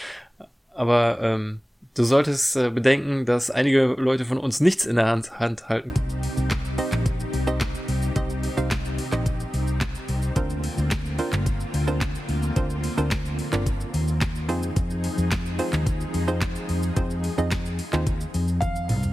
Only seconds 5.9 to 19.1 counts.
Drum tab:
HH |x-o-x-o-x-o-x-o-|x-o-x-o-x-o-x-o-|x-o-x-o-x-o-x-o-|x-o-x-o-x-o-x-o-|
SH |xxxxxxxxxxxxxxxx|xxxxxxxxxxxxxxxx|xxxxxxxxxxxxxxxx|xxxxxxxxxxxxxxxx|
CP |----x--x----x---|----x--x----x---|----x--x----x---|----x--x----x---|
SD |----o-------o---|----o-------o---|----o-------o---|----o-------o---|
T1 |----------------|----------------|----------------|----------------|
T2 |----------------|----------------|----------------|----------------|
FT |----------------|----------------|----------------|----------------|
BD |o---o---o---o---|o---o---o---o---|o---o---o---o---|o---o---o---o---|

HH |x-o-x-o-x-o-x-o-|x-o-x-o-x-o-x-o-|
SH |xxxxxxxxxxxxxxxx|xxxxxxxxxxxxxxxx|
CP |----x--x----x---|----x--x--------|
SD |----o-------o---|----o-----------|
T1 |----------------|------------o---|
T2 |----------------|--------------o-|
FT |----------------|---------------o|
BD |o---o---o---o---|o---o---o---o---|